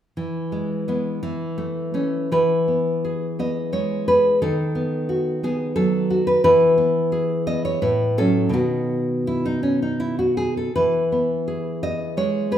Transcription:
nylon-string guitar
0.17 E3
0.52 G#3
0.88 G#3 B3
1.23 E3
1.58 A3
1.94 A3 C#4
2.32 E3 B4
2.68 B3
3.05 G#4
3.39 B3 D#5
3.73 G#3 C#5
4.08 G#4 B4
4.42 D#3 A4
4.75 B3
5.09 F#4
5.43 B3 G#4
5.76 F#3 A4
6.10 F#4
6.27 B4
6.44 E3 B4
6.78 B3
7.12 G#4
7.47 B3 D#5
7.65 C#5
7.82 A2 B4
8.18 F#3 C#4 A4
8.49 B2 D#3 B3
8.54 F#4
9.27 E4
9.46 D#4
9.63 C#4
9.82 D#4
10.00 E4
10.19 F#4
10.37 G#4
10.57 A4
10.76 E3 B4
11.12 B3
11.48 G#4
11.83 B3 D#5
12.17 G#3 C#5
12.52 G#4 B4

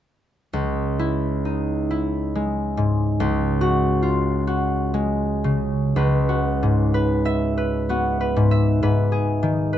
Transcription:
harp
0.53 C#2
0.99 E4
1.45 D#4
1.91 E4
2.35 G#3
2.77 G#2
3.20 C#2
3.61 F#4
4.03 F4
4.47 F#4
4.94 G#3
5.44 C#3
5.96 C#2 B4
6.29 F#4
6.63 G#2
6.94 B4
7.25 E5
7.57 B4
7.89 B3 F#4
8.21 B4
8.36 G#2
8.51 E5
8.83 G#2 B4
9.12 G#4
9.43 D#3
9.73 B4

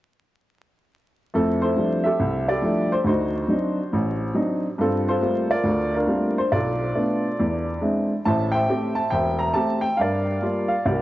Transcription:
upright piano
1.34 F2 A3 C4 E4 A4
1.62 E4 A4 C5
1.76 F3 G3 A3 D4 E4
2.04 G4 A4 E5
2.20 C2
2.48 G4 A4 D5
2.62 F3 G3 A3 D4 E4
2.92 C5
3.04 D2 D#4 F#4 C5
3.48 F#3 C4 D4 D#4
3.93 A1
4.35 F#3 C4 D4 D#4
4.78 G2 C4 F4 A4
5.09 F4 A4 C5
5.21 G3 A3 A#3 C4 F4
5.51 F4 A#4 D5
5.64 D2
5.94 D4 F4 A#4
6.07 G3 A3 A#3 C4 F4
6.38 C5
6.52 B1 F4 A4 D5
6.94 A3 B3 D4
7.39 E2
7.81 G#3 C4 D4 E4
8.25 A1 A2 C5 E5 A5
8.52 C5 E5 G5
8.69 A3 C4 G4
8.95 A5
9.10 E1 C5 E5 G5
9.39 A#5
9.54 A3 C4 G4 A5
9.81 G5
9.97 G2 F5
10.01 A#4 D5
10.42 G3 A#3 F4
10.68 F5
10.85 C2 G4 A#4 D5

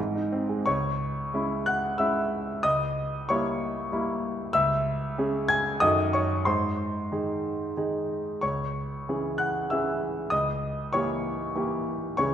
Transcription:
grand piano
Already playing: G#2
0.15 D#4
0.32 C4
0.49 G#3
0.66 C#2 C#5 C#6
1.34 G#3 C#4 E4
1.66 F#5 F#6
1.98 G#3 C#4 E4 E5 E6
2.63 C#2 D#5 D#6
3.29 G3 A#3 E4 C#5 C#6
3.92 G3 A#3 E4
4.53 C#2 E5 E6
5.18 G#3 C#4 G#4
5.48 G#5 G#6
5.80 F#2 D#3 D#4 A4 D#5 D#6
6.13 C#5 C#6
6.45 G#2 C5 C6
7.12 D#3 D#4 G#4
7.77 D#3 D#4 G#4
8.41 C#2 C#5 C#6
9.09 E3 C#4 G#4
9.38 F#5 F#6
9.70 E3 C#4 G#4 E5 E6
10.30 C#2 D#5 D#6
10.93 E3 A#3 G4 C#5 C#6
11.55 E3 A#3 G4
12.17 C#2 E3 C#4 G#4 C#5 C#6

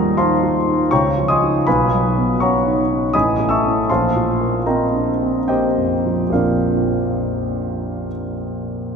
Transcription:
grand piano
Already playing: D#2 F3 G3 A#4 D#5 G5 A#5
0.17 D#4 C5 F5 A5 C6
0.43 F4
0.66 D#4
0.91 C#2 C#5 G5 A#5 C#6
1.17 F3
1.28 D#5 G#5 C6 D#6
1.43 D#4 F4
1.67 B1 B4 F5 G#5 B5
1.94 F#3
2.18 B3
2.40 C#4 C#5 F#5 A#5 C#6
2.67 D#4
2.92 C#4
3.14 A1 D#5 G#5 B5 D#6
3.40 A3
3.49 E5 A5 C#6 E6
3.66 C#4 E4
3.89 A#1 C5 F5 A5 C6
4.16 F3
4.41 A#3
4.66 C4 A#4 D#5 G5 A#5
4.95 D4
5.22 C4
5.48 A#3 G4 C5 D#5 G5
5.78 F2
6.06 F3
6.29 A#1 F3 A#3 C4 D4 A#4 F5
6.34 F4 D5

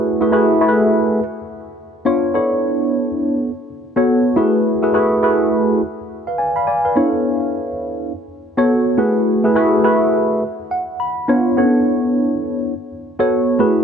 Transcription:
tine electric piano
Already playing: A3 E4 F#4 G#4 B4
0.21 A3 E4 F#4 G#4 B4
0.32 A3 E4 F#4 G#4 B4
0.61 A3 E4 F#4 G#4 A4
0.69 B4
2.05 B3 D4 F4 C#5
2.34 B3 D4 E4 A4 C#5
3.96 B3 F#4 A4 C#5
4.36 A3 E4 F#4 G#4 B4
4.82 A3 E4 F#4 G#4 B4
4.94 A3 E4 F#4 G#4 B4
5.23 A3 E4 F#4 G#4 B4
6.27 B4 F5
6.38 D5 G#5
6.56 F5 B5
6.67 D5 G#5
6.85 B4 F5
6.96 B3 D4 E4 A4 C#5
8.57 B3 F#4 A4 C#5
8.97 A3 E4 F#4 G#4 B4
9.44 A3 E4 F#4 G#4 B4
9.55 A3 E4 F#4 G#4 B4
9.84 A3 E4 F#4 G#4 B4
10.71 F#5
11.00 B5
11.28 B3 D4 F4 C#5
11.57 B3 C#4 E4 A4 C#5
11.64 D4
13.19 B3 F#4 A4 C#5
13.59 A3 E4 F#4 G#4 B4

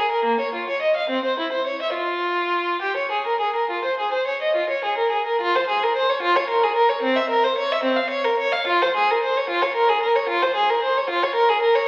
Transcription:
violin
Already playing: G#4
0.11 A#4
0.25 A#3
0.40 C#5
0.55 F4
0.69 C#5
0.82 D#5
0.97 F5
1.10 C4
1.25 C5
1.39 E4
1.53 C5
1.67 C#5
1.82 E5
1.94 F4
2.82 G4
2.97 C#5
3.11 G#4
3.27 A#4
3.41 G#4
3.56 A#4
3.70 F4
3.85 C5
4.00 G#4
4.14 C5
4.27 C#5
4.42 D#5
4.56 F4
4.70 C#5
4.85 G#4
4.98 A#4
5.11 G#4
5.27 A#4
5.41 F4
5.56 C5
5.69 G#4
5.83 A#4
5.97 C5
6.10 C#5
6.22 F4
6.36 C#5
6.50 A#4
6.63 G#4
6.76 A#4
6.89 C#5
7.02 C4
7.17 E5
7.30 A#4
7.44 C5
7.58 C#5
7.72 E5
7.84 C4
7.96 F5
8.10 C#5
8.25 A#4
8.40 C#5
8.52 F5
8.67 F4
8.82 C5
8.96 G#4
9.11 A#4
9.23 C5
9.37 C#5
9.50 F4
9.62 C#5
9.75 A#4
9.89 G#4
10.03 A#4
10.16 C#5
10.29 F4
10.43 C5
10.56 G#4
10.70 A#4
10.83 C5
10.97 C#5
11.10 F4
11.23 C#5
11.35 A#4
11.49 G#4
11.62 A#4
11.75 C#5

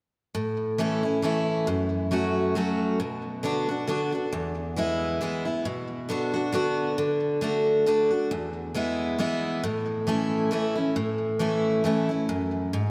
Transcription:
steel-string acoustic guitar
0.35 A2
0.78 E3 A3 C#4 E4
1.03 C#4 E4
1.22 E3 A3 C#4 E4
1.67 F#2
2.11 F#3 A3 C#4 F#4
2.55 F#3 A3 C#4 F#4
3.00 B2
3.43 D3 B3 D4 F#4
3.69 D4 F#4
3.88 D3 B3 D4 F#4
4.12 D4 F#4
4.33 E2
4.76 E3 G#3 B3 E4
5.21 E3 G#3 B3 E4
5.45 B3 E4
5.65 B2
6.09 D3 B3 D4 F#4
6.34 D4 F#4
6.52 D3 B3 D4 F#4
6.98 D3
7.41 D3 A3 D4 F#4
7.86 D3 A3 D4 F#4
8.11 D4 F#4
8.31 E2
8.74 E3 G#3 B3 E4
9.19 E3 G#3 B3 E4
9.64 A2
10.07 E3 A3 C#4 E4
10.51 E3 A3 C#4 E4
10.76 C#4 E4
10.96 A2
11.39 E3 A3 C#4 E4
11.84 E3 A3 C#4 E4
12.09 C#4 E4
12.29 F#2
12.73 G#2

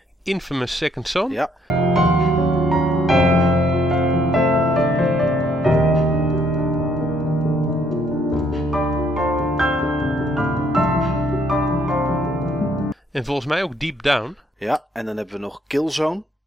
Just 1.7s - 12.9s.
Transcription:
grand piano
Already playing: F1 F2 F3 D#4 G4 F5 G5
1.77 F3
1.96 D#2 F5 F#5 C6
2.17 F#3
2.38 C#4
2.55 F4
2.71 C#4 A#5
2.94 F#3
3.09 F1 F2 C5 E5 G5
3.32 E3
3.52 C4
3.73 F4
3.91 C4 F5
4.14 E3
4.34 A3 A4 C5 E5
4.57 E3
4.76 D3 D5
4.99 E3 C5
5.19 C3 D5
5.44 C4
5.64 D#1 D#2 G4 A#4 D#5
5.90 D#3
6.12 D4
6.33 G4
6.57 D4
6.80 D#3
7.01 A#3
7.24 D#3
7.45 D3
7.67 D#3
7.91 A#2
8.11 D4
8.32 D2
8.52 D3
8.73 D4 D5 G5 B5 D6
8.97 F4
9.16 D4 C5 F5 A5 C6
9.40 D3
9.59 C4 G5 C6 E6 G6
9.83 D3
10.01 C3
10.21 D3
10.37 A2 F5 B5 D6 F6
10.58 D4
10.75 C2 E5 A5 C6 E6
10.94 E3
11.14 D4
11.33 G4
11.50 D4 D5 G5 B5 D6
11.71 E3
11.88 C4 C5 F5 A5 C6
12.09 E3
12.27 D3
12.43 E3
12.61 G2
12.79 D4

